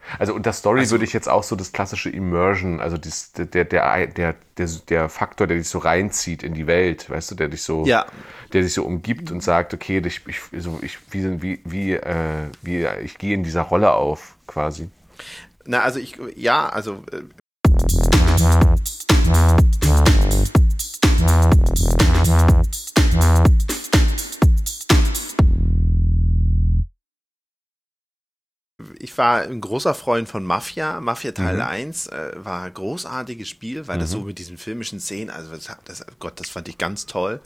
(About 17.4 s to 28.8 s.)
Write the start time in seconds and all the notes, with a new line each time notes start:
17.65 E1, kick, shaker
17.79 closed hi-hat, shaker
17.89 E1, open hi-hat, shaker
18.03 closed hi-hat, shaker
18.13 E2, kick, snare, shaker
18.27 snare, closed hi-hat, shaker
18.37 E2, open hi-hat, shaker
18.52 closed hi-hat, shaker
18.61 kick, shaker
18.77 shaker
18.86 open hi-hat, shaker
19.00 closed hi-hat, shaker
19.10 kick, snare, shaker
19.24 E2, closed hi-hat, shaker
19.34 open hi-hat, shaker
19.49 closed hi-hat, shaker
19.58 kick, shaker
19.73 closed hi-hat, shaker
19.82 D2, snare, open hi-hat, shaker
19.97 closed hi-hat, shaker
20.06 G1, kick, snare, shaker
20.21 closed hi-hat, shaker
20.31 open hi-hat, shaker
20.45 closed hi-hat, shaker
20.55 kick, shaker
20.70 shaker
20.79 open hi-hat, shaker
20.94 closed hi-hat, shaker
21.03 kick, snare, shaker
21.18 E2, closed hi-hat, shaker
21.28 open hi-hat, shaker
21.42 closed hi-hat, shaker
21.52 E1, kick, shaker
21.66 closed hi-hat, shaker
21.76 E1, open hi-hat, shaker
21.90 closed hi-hat, shaker
22.00 E2, kick, snare, shaker
22.14 snare, closed hi-hat, shaker
22.24 E2, open hi-hat, shaker
22.39 closed hi-hat, shaker
22.48 kick, shaker
22.64 shaker
22.73 open hi-hat, shaker
22.87 closed hi-hat, shaker
22.97 kick, snare, shaker
23.11 E2, closed hi-hat, shaker
23.21 open hi-hat, shaker
23.36 closed hi-hat, shaker
23.45 kick, shaker
23.60 closed hi-hat, shaker
23.69 snare, open hi-hat, shaker
23.84 closed hi-hat, shaker
23.93 kick, snare, shaker
24.08 closed hi-hat, shaker
24.18 open hi-hat, shaker
24.32 closed hi-hat, shaker
24.42 kick, shaker
24.57 shaker
24.66 open hi-hat, shaker
24.81 closed hi-hat, shaker
24.90 kick, snare, shaker
25.05 closed hi-hat, shaker
25.15 open hi-hat, shaker
25.29 closed hi-hat, shaker
25.39 E1, kick